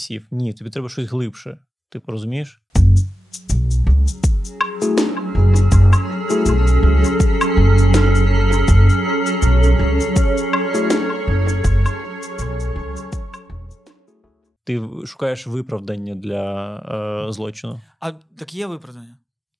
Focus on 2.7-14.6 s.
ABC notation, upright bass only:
X:1
M:4/4
L:1/8
Q:"Swing 16ths" 1/4=81
K:F#m
V:1 name="Upright bass" clef=bass
F,,, z B,,, C,, z3 F,,, | F,,, z B,,, C,, z F,,,3 | F,,, z B,,, C,, z3 F,,, | F,,, z B,,, C,, z E,,, z C,, |]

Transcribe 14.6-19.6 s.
Ти шукаєш виправдання для е, злочину. А так є виправдання.